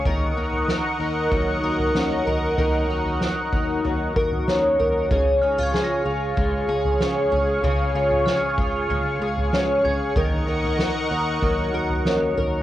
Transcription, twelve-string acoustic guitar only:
X:1
M:4/4
L:1/16
Q:1/4=95
K:Ebdor
V:1 name="Twelve-string acoustic guitar"
[E,B]2 E2 B2 E2 G,2 B2 D2 B2 | [E,B]2 E2 B2 E2 G,2 B2 D2 B2 | [D,A]2 E F A2 F2 A,2 A2 D2 A2 | [D,A]2 F2 A2 F2 A,2 A2 D2 A2 |
[E,B]2 E2 B2 E2 G,2 B2 D2 B2 |]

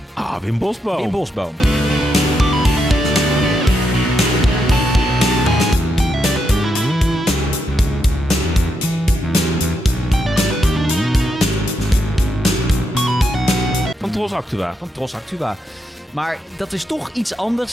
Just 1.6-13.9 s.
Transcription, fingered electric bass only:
X:1
M:4/4
L:1/16
Q:1/4=116
K:Bdor
V:1 name="Fingered electric bass" clef=bass
D,,3 D,,3 D,,2 D,,2 z D,,3 A,,, z | B,,,3 B,,,3 B,,,2 B,,,2 z B,,,3 ^D,, z | [K:E] E,,3 C,,2 z G,,3 E,2 z C,,2 z C,,- | C,,2 C,,3 E,,2 z E,2 z E,,3 E,, z |
B,,,3 G,,,2 z D,,3 B,,2 z G,,,2 z G,,,- | G,,,2 G,,,3 B,,,2 z B,,2 z B,,,3 B,,, z |]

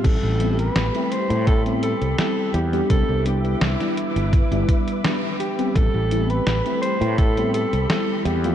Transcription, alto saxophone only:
X:1
M:4/4
L:1/16
Q:1/4=84
K:Am
V:1 name="Alto saxophone"
A3 B3 c2 A2 A2 A2 G2 | A2 G2 E8 z2 G2 | A3 B3 c2 A2 A2 A2 G2 |]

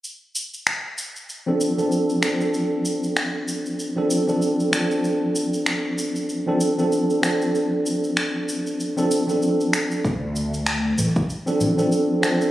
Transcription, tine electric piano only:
X:1
M:4/4
L:1/16
Q:"Swing 16ths" 1/4=96
K:Dm
V:1 name="Tine electric piano"
z8 z [F,CDA]2 [F,CDA]3 [F,CDA]2- | [F,CDA]8- [F,CDA] [F,CDA]2 [F,CDA]3 [F,CDA]2- | [F,CDA]8- [F,CDA] [F,CDA]2 [F,CDA]3 [F,CDA]2- | [F,CDA]8- [F,CDA] [F,CDA]2 [F,CDA]4- [F,CDA] |
z8 z [F,CDA]2 [F,CDA]3 [F,CDA]2 |]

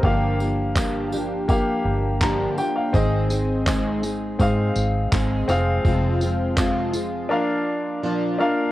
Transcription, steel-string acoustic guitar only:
X:1
M:4/4
L:1/8
Q:1/4=83
K:Gphr
V:1 name="Steel-string acoustic guitar"
[G,,D,F,B,DG] [F,B,DG] [G,,D,F,B,DG] [F,B,DG] [F,B,DG]2 [G,,D,F,B,DG] [F,B,DG] | [A,,E,A,CEA] [A,CEA] [A,,E,A,CEA] [A,CEA] [A,CEA]2 [A,,E,A,CEA] [F,A,CF] | [F,,C,F,A,CF] [F,A,CF] [F,,C,F,A,CF] [F,A,CF] [F,B,DF]2 [B,,F,B,DF] [B,DF] |]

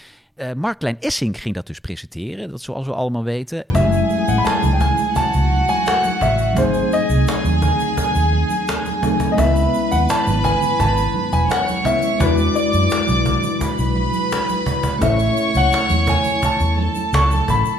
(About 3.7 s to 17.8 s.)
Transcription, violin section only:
X:1
M:4/4
L:1/8
Q:1/4=85
K:F#m
V:1 name="Violin section"
[Gg]4 [Ff]4 | [Gg]8 | [Bb]6 [cc']2 | [dd']4 [Bb]4 |
[cc']4- [cc'] [Aa]3 |]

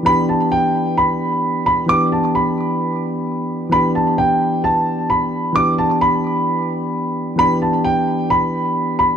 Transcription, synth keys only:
X:1
M:4/4
L:1/8
Q:1/4=131
K:Em
V:1 name="Synth keys"
[E,B,DG]8 | [E,B,DG]8 | [E,B,DG]8 | [E,B,DG]8 |
[E,B,DG]8 |]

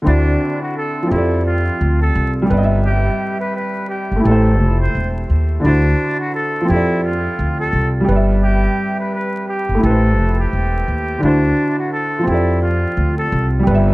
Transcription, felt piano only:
X:1
M:4/4
L:1/8
Q:"Swing 16ths" 1/4=86
K:Flyd
V:1 name="Felt piano"
[D,CE^Fd]3 [=F,CGAd]4 [G,GBd^de]- | [G,GBd^de]4 [A,EGAc]4 | [D,DE^Fc]3 [=F,CGAd]4 [G,GBde]- | [G,GBde]4 [A,EGBc]4 |
[D,DE^Fc]3 [=F,CGAd]4 [G,GBde] |]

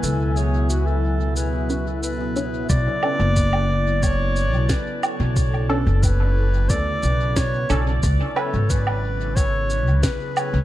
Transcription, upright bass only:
X:1
M:4/4
L:1/16
Q:1/4=90
K:Bdor
V:1 name="Upright bass" clef=bass
C,,16 | B,,, z2 F,,,8 B,,, z3 B,,,- | B,,,3 F,,,4- F,,, D,,2 B,,,4 B,,,2 | C,, z2 G,,,8 C,, z3 C,, |]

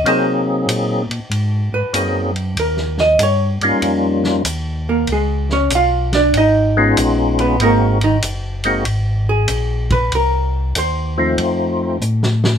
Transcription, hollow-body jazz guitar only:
X:1
M:4/4
L:1/8
Q:"Swing" 1/4=95
K:Abmix
V:1 name="Hollow-body jazz guitar"
c z4 _c3 | B e d z4 [B,B] | [A,A] [Dd] [Ff] [=D=d] [Ee]3 [_C_c] | [B,B] [E,E] z3 A2 _c |
B2 c3 z3 |]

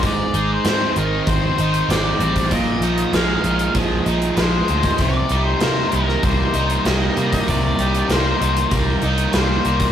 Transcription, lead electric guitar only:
X:1
M:4/4
L:1/16
Q:1/4=97
K:Cm
V:1 name="Lead electric guitar"
d3 c3 B2 c4 d4 | e4 f4 z4 c4 | d3 c3 B2 c4 e4 | d4 c4 z4 c4 |]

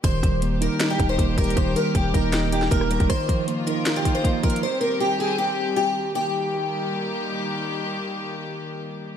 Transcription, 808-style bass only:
X:1
M:4/4
L:1/16
Q:1/4=157
K:Eb
V:1 name="808-style bass" clef=bass
E,,,2 E,,,4- E,,, z3 E,,,2 E,,,2 E,,,2 | E,,,2 z2 E,,,2 E,,,6 E,,,3 E,,, | z16 | z16 |
z16 | z16 |]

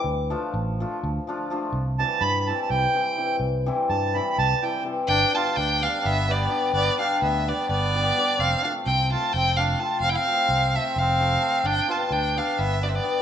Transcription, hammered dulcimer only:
X:1
M:7/8
L:1/8
Q:1/4=127
K:Gmix
V:1 name="Hammered dulcimer"
z [F,A,DF] z [F,A,DF] z [F,A,DF] [F,A,DF] | z [E,G,CE] z [E,G,CE] z [E,G,CE] [E,G,CE] | z [E,G,CE] z [E,G,CE] z [E,G,CE] [E,G,CE] | z [G,B,DG] z [G,B,DG] z [G,B,DG] [G,B,DG] |
z [G,B,DG] z [G,B,DG] z [G,B,DG] [G,B,DG] | z [A,CFA] z [A,CFA] z [A,CFA] [A,CFA] | z [A,CFA] z [A,CFA] z [A,CFA] [A,CFA] | z [B,DGB] z [B,DGB] z [B,DGB] [B,DGB] |]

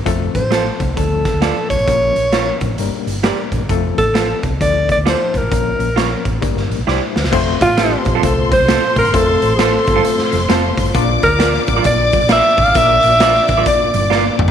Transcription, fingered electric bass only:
X:1
M:4/4
L:1/16
Q:"Swing" 1/4=132
K:F
V:1 name="Fingered electric bass" clef=bass
F,,,2 A,,,4 C,,2 D,,3 D,,2 z C,, A,,, | B,,,2 B,,,4 A,,,2 G,,, z G,,,3 z A,,, G,,, | F,,,2 A,,,4 C,,2 D,,3 D,,2 z C,, A,,, | B,,,2 B,,,4 A,,,2 G,,, G,,, A,,, B,,, C,, z D,, C,, |
F,,,2 A,,,4 B,,,2 C,,3 C,,2 z A,,, G,,, | F,,,2 A,,,4 G,,,2 z2 F,,,2 F,,,2 G,,,2 | B,,,2 D,,4 A,,,2 B,,,3 B,,,2 z A,,, A,,, | B,,,2 B,,,4 A,,,2 z2 G,,,4 G,,,2 |]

